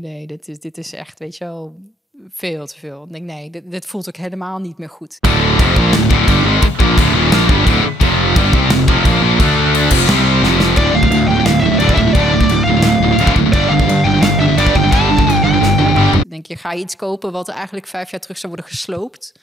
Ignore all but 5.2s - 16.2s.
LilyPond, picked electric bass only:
\new Staff \with { instrumentName = "Picked electric bass" } { \clef bass \time 4/4 \key d \minor \tempo 4 = 174 d,,4 f,,8 bes,,8 d,,8 d,,8 g,,8 gis,,8 | r8 bes,,8 d,,8 ees,,8 bes,,8 g,,8 d,,8 r8 | f,,4 g,,8 c,8 f,,8 f,,8 bes,,8 bes,,8 | d,4. f,,8 c,4 f,,4 |
d,,8 d,,8 d,8 d,,8 d,,8 d,,8 d,,8 d,,8 | d,,4 d,,8 d,,8 d,,8 d,,8 d,,8 d,,8 | g,,8 g,,8 g,8 g,,8 g,,8 g,,8 g,,8 g,,8 | g,,4 g,,8 g,,8 g,,8 g,,8 g,,8 g,,8 | }